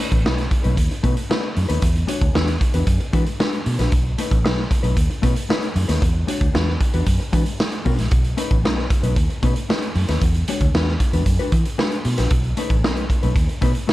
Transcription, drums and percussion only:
0.12 kick medium
0.12 closed hi-hat medium
0.26 snare loud
0.38 snare soft
0.38 closed hi-hat soft
0.51 kick loud
0.51 closed hi-hat medium
0.64 closed hi-hat medium
0.77 kick medium
0.77 closed hi-hat medium
0.91 closed hi-hat soft
1.04 kick loud
1.04 closed hi-hat medium
1.17 closed hi-hat soft
1.31 snare loud
1.56 open hi-hat medium
1.70 closed hi-hat medium
1.82 kick loud
1.82 closed hi-hat loud
1.95 closed hi-hat soft
2.08 closed hi-hat medium
2.21 kick loud
2.21 closed hi-hat medium
2.35 snare loud
2.48 snare soft
2.48 closed hi-hat soft
2.61 kick loud
2.61 closed hi-hat medium
2.74 closed hi-hat medium
2.87 kick medium
2.87 closed hi-hat medium
3.00 closed hi-hat soft
3.13 kick loud
3.13 closed hi-hat medium
3.26 closed hi-hat medium
3.40 snare loud
3.52 closed hi-hat soft
3.66 open hi-hat medium
3.79 snare soft
3.79 closed hi-hat medium
3.92 kick loud
3.92 closed hi-hat medium
4.18 closed hi-hat medium
4.31 kick medium
4.31 closed hi-hat medium
4.46 snare loud
4.59 snare soft
4.71 kick loud
4.71 closed hi-hat medium
4.84 closed hi-hat medium
4.97 kick medium
4.97 closed hi-hat medium
5.10 closed hi-hat soft
5.23 kick medium
5.23 closed hi-hat medium
5.36 closed hi-hat medium
5.50 snare loud
5.62 closed hi-hat soft
5.76 open hi-hat medium
5.89 snare soft
5.89 closed hi-hat medium
6.02 kick loud
6.02 closed hi-hat medium
6.28 closed hi-hat medium
6.41 kick medium
6.41 closed hi-hat medium
6.55 snare loud
6.68 snare soft
6.81 kick loud
6.81 closed hi-hat medium
6.94 closed hi-hat medium
7.06 kick medium
7.06 closed hi-hat medium
7.20 closed hi-hat soft
7.33 kick medium
7.33 closed hi-hat medium
7.46 closed hi-hat medium
7.60 snare loud
7.72 closed hi-hat soft
7.85 kick medium
7.85 open hi-hat medium
7.99 snare soft
7.99 closed hi-hat medium
8.11 kick loud
8.11 closed hi-hat medium
8.24 closed hi-hat soft
8.38 closed hi-hat medium
8.51 kick medium
8.51 closed hi-hat medium
8.65 snare loud
8.78 snare soft
8.90 kick loud
8.90 closed hi-hat medium
9.03 closed hi-hat medium
9.16 kick medium
9.16 closed hi-hat medium
9.30 closed hi-hat soft
9.43 kick medium
9.43 closed hi-hat medium
9.56 closed hi-hat soft
9.70 snare loud
9.82 closed hi-hat soft
9.95 open hi-hat medium
10.09 snare soft
10.09 closed hi-hat medium
10.21 kick loud
10.21 closed hi-hat medium
10.34 closed hi-hat soft
10.48 closed hi-hat medium
10.61 kick medium
10.61 closed hi-hat medium
10.75 snare loud
10.88 snare soft
11.00 kick loud
11.00 closed hi-hat medium
11.13 closed hi-hat medium
11.26 kick medium
11.26 closed hi-hat medium
11.39 closed hi-hat soft
11.52 kick loud
11.52 closed hi-hat medium
11.65 closed hi-hat medium
11.79 snare loud
11.92 closed hi-hat soft
12.05 open hi-hat medium
12.18 snare soft
12.18 closed hi-hat medium
12.31 kick loud
12.31 closed hi-hat medium
12.44 closed hi-hat soft
12.57 closed hi-hat medium
12.70 kick medium
12.70 closed hi-hat medium
12.84 snare loud
12.97 closed hi-hat soft
13.10 kick loud
13.10 closed hi-hat medium
13.23 closed hi-hat medium
13.36 kick medium
13.36 closed hi-hat medium
13.49 closed hi-hat soft
13.62 kick loud
13.62 closed hi-hat medium
13.75 closed hi-hat soft
13.89 snare loud

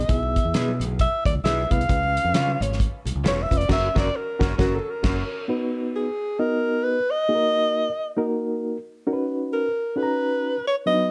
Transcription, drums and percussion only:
0.00 closed hi-hat soft
0.09 kick loud
0.09 closed hi-hat loud
0.09 muted conga soft
0.09 low conga medium
0.23 muted conga soft
0.36 kick medium
0.36 closed hi-hat medium
0.54 snare loud
0.54 closed hi-hat loud
0.68 muted conga soft
0.68 high conga medium
0.81 closed hi-hat medium
0.81 low conga medium
0.99 kick loud
0.99 closed hi-hat medium
1.25 kick medium
1.25 closed hi-hat medium
1.25 high conga medium
1.45 snare loud
1.45 closed hi-hat medium
1.45 high conga medium
1.71 kick medium
1.71 closed hi-hat medium
1.71 low conga medium
1.81 closed hi-hat soft
1.89 kick loud
1.89 closed hi-hat medium
1.89 low conga medium
2.03 muted conga soft
2.17 closed hi-hat medium
2.34 snare loud
2.34 closed hi-hat loud
2.47 high conga medium
2.61 closed hi-hat medium
2.61 low conga medium
2.72 snare soft
2.79 kick medium
2.79 closed hi-hat medium
2.79 muted conga soft
3.05 closed hi-hat medium
3.05 high conga medium
3.24 snare loud
3.24 closed hi-hat medium
3.24 muted conga soft
3.24 high conga medium
3.38 muted conga soft
3.51 kick medium
3.51 closed hi-hat medium
3.51 low conga medium
3.61 closed hi-hat soft
3.69 kick medium
3.69 snare medium
3.69 crash medium
3.96 kick loud
3.96 snare loud
4.41 kick loud
4.41 snare loud
4.59 kick loud
4.59 snare loud
5.04 kick loud
5.04 snare loud
5.04 crash medium

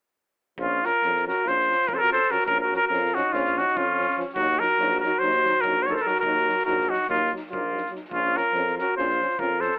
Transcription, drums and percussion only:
0.58 kick medium
0.83 snare soft
1.02 snare soft
1.15 snare soft
1.28 snare soft
1.46 snare soft
1.60 snare soft
1.71 snare soft
1.82 snare soft
1.89 kick medium
2.12 snare soft
2.21 snare soft
2.30 snare soft
2.39 snare soft
2.48 kick loud
2.73 snare soft
2.92 snare soft
3.05 snare soft
3.15 snare soft
3.33 snare soft
3.44 snare soft
3.58 snare soft
3.67 snare soft
3.77 kick medium
4.00 snare soft
4.10 snare soft
4.20 snare soft
4.29 snare soft
4.36 kick medium
4.61 snare soft
4.80 snare soft
4.90 snare soft
5.03 snare soft
5.21 snare soft
5.31 snare soft
5.45 snare soft
5.54 snare soft
5.64 kick medium
5.86 snare soft
5.96 snare soft
6.07 snare soft
6.15 snare soft
6.23 kick medium
6.37 snare soft
6.49 snare soft
6.58 snare soft
6.67 snare soft
6.80 snare soft
6.93 snare soft
7.03 snare soft
7.10 kick medium
7.10 snare soft
7.25 snare soft
7.36 snare soft
7.46 snare soft
7.53 kick medium
7.77 snare soft
7.86 snare soft
7.95 snare soft
8.04 snare soft
8.11 kick medium
8.37 snare soft
8.54 snare soft
8.67 snare soft
8.78 snare soft
8.98 snare soft
9.09 snare soft
9.20 snare soft
9.29 snare soft
9.39 kick medium
9.61 snare soft
9.71 snare soft

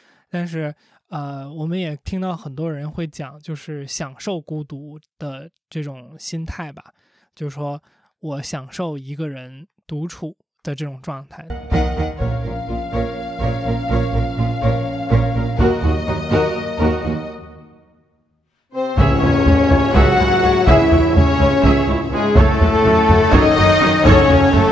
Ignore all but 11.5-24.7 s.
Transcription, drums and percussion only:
11.72 taiko medium
12.20 taiko soft
15.59 taiko medium
18.97 taiko medium
18.97 tam-tam medium
19.22 taiko low soft
19.46 taiko low medium
19.71 taiko low medium
19.95 taiko medium
20.67 taiko medium
20.91 taiko low soft
21.16 taiko low medium
21.40 taiko low medium
21.64 taiko medium
22.36 taiko loud
22.61 taiko low medium
22.85 taiko low medium
23.09 taiko low medium
23.33 taiko medium
24.05 taiko loud
24.29 taiko low medium
24.54 taiko low medium

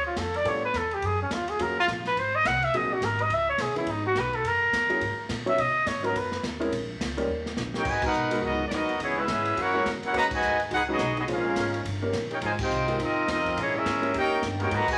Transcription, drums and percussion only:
0.16 kick soft
0.16 snare medium
0.16 hi-hat pedal medium
0.16 ride medium
0.34 ride medium
0.45 kick soft
0.45 ride medium
0.74 kick soft
0.74 snare medium
0.74 hi-hat pedal medium
0.74 ride medium
0.91 ride soft
1.02 kick soft
1.02 ride medium
1.31 kick soft
1.31 snare medium
1.31 hi-hat pedal medium
1.31 ride medium
1.48 ride medium
1.59 kick soft
1.59 ride medium
1.88 kick soft
1.88 snare medium
1.88 hi-hat pedal medium
1.88 ride medium
2.05 snare soft
2.05 ride soft
2.16 kick soft
2.16 ride medium
2.45 kick soft
2.45 snare medium
2.45 hi-hat pedal medium
2.45 ride medium
2.62 ride medium
2.73 kick soft
2.73 ride medium
3.01 kick soft
3.01 snare medium
3.01 hi-hat pedal medium
3.01 ride medium
3.19 ride soft
3.30 kick soft
3.30 ride medium
3.58 kick soft
3.58 snare medium
3.58 hi-hat pedal medium
3.58 ride medium
3.76 ride medium
3.87 kick soft
3.87 ride medium
4.15 kick soft
4.15 snare medium
4.15 hi-hat pedal medium
4.15 ride medium
4.33 ride soft
4.44 kick soft
4.44 ride medium
4.72 kick soft
4.72 snare medium
4.72 hi-hat pedal medium
4.72 ride loud
4.90 ride medium
5.01 kick soft
5.01 ride medium
5.29 kick soft
5.29 snare medium
5.29 hi-hat pedal medium
5.29 ride medium
5.47 ride soft
5.58 kick soft
5.58 ride medium
5.86 kick soft
5.86 snare loud
5.86 hi-hat pedal medium
5.86 ride medium
6.04 ride medium
6.15 kick soft
6.15 ride medium
6.32 snare medium
6.43 kick soft
6.43 snare medium
6.43 hi-hat pedal medium
6.43 ride medium
6.61 ride medium
6.72 kick soft
6.72 ride medium
7.00 kick soft
7.00 snare loud
7.00 hi-hat pedal medium
7.00 ride medium
7.18 ride medium
7.46 snare medium
7.57 snare medium
7.57 hi-hat pedal medium
7.74 snare medium
7.85 kick medium
7.85 crash loud
8.02 kick medium
8.02 crash medium
8.13 hi-hat pedal medium
8.31 ride medium
8.42 kick soft
8.71 kick soft
8.71 snare medium
8.71 hi-hat pedal medium
8.71 ride medium
8.89 ride soft
9.00 kick soft
9.00 ride medium
9.28 kick soft
9.28 snare medium
9.28 hi-hat pedal medium
9.28 ride medium
9.45 ride medium
9.57 kick soft
9.57 ride medium
9.85 kick soft
9.85 snare medium
9.85 hi-hat pedal soft
9.85 ride medium
10.03 ride medium
10.14 kick soft
10.14 ride medium
10.31 kick loud
10.31 crash medium
10.42 hi-hat pedal medium
10.59 ride medium
10.71 kick soft
10.71 ride medium
10.99 kick soft
10.99 snare medium
10.99 hi-hat pedal medium
10.99 ride medium
11.17 ride soft
11.28 kick soft
11.28 ride medium
11.56 kick soft
11.56 snare medium
11.56 hi-hat pedal medium
11.56 ride medium
11.74 ride medium
11.85 kick soft
11.85 ride medium
12.13 kick soft
12.13 snare medium
12.13 hi-hat pedal medium
12.13 ride medium
12.31 ride soft
12.41 kick soft
12.41 ride medium
12.59 kick loud
12.59 crash loud
12.71 hi-hat pedal medium
12.88 ride medium
12.99 kick soft
12.99 ride medium
13.28 kick soft
13.28 snare medium
13.28 hi-hat pedal medium
13.28 ride medium
13.45 kick soft
13.45 ride soft
13.57 kick soft
13.57 ride medium
13.85 kick soft
13.85 snare medium
13.85 hi-hat pedal medium
13.85 ride medium
14.03 ride medium
14.14 kick soft
14.14 ride medium
14.42 kick soft
14.42 snare medium
14.42 hi-hat pedal medium
14.42 ride medium
14.60 ride soft
14.71 kick soft
14.71 ride medium
14.88 kick medium
14.88 crash loud

